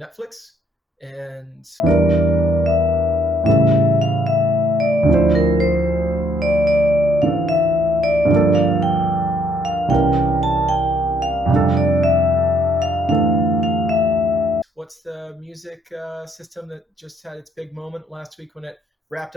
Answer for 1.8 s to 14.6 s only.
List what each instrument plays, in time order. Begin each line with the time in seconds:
1.83 grand piano E2 E3 G3 D4, vibraphone D5
1.88 grand piano A#4
2.66 vibraphone E5
3.44 grand piano A2 E3 G3, vibraphone E5
3.49 grand piano C#3 A4
4.02 vibraphone F5
4.27 vibraphone E5
4.80 vibraphone D5
5.03 grand piano D2 D3
5.09 grand piano F3 E4
5.14 grand piano C5
5.35 vibraphone A#4
5.60 vibraphone C5
6.42 vibraphone D5
6.67 vibraphone D5
7.22 grand piano D3 E3 D4 A4, vibraphone F5
7.49 vibraphone E5
8.04 vibraphone D5
8.25 grand piano G2 D3
8.31 grand piano F3 A#3
8.36 grand piano A4
8.55 vibraphone F5
8.83 vibraphone G5
9.65 vibraphone F5
9.88 grand piano C2 C3 E3 C#4, vibraphone G5
9.92 grand piano A#4
10.43 vibraphone A5
10.69 vibraphone G5
11.22 vibraphone F5
11.46 grand piano F2 C3
11.50 grand piano G3 D4
11.56 grand piano A4
11.77 vibraphone D5
12.03 vibraphone E5
12.82 vibraphone F5
13.09 grand piano D3 E3 A3 A4, vibraphone F5
13.63 vibraphone F5
13.89 vibraphone E5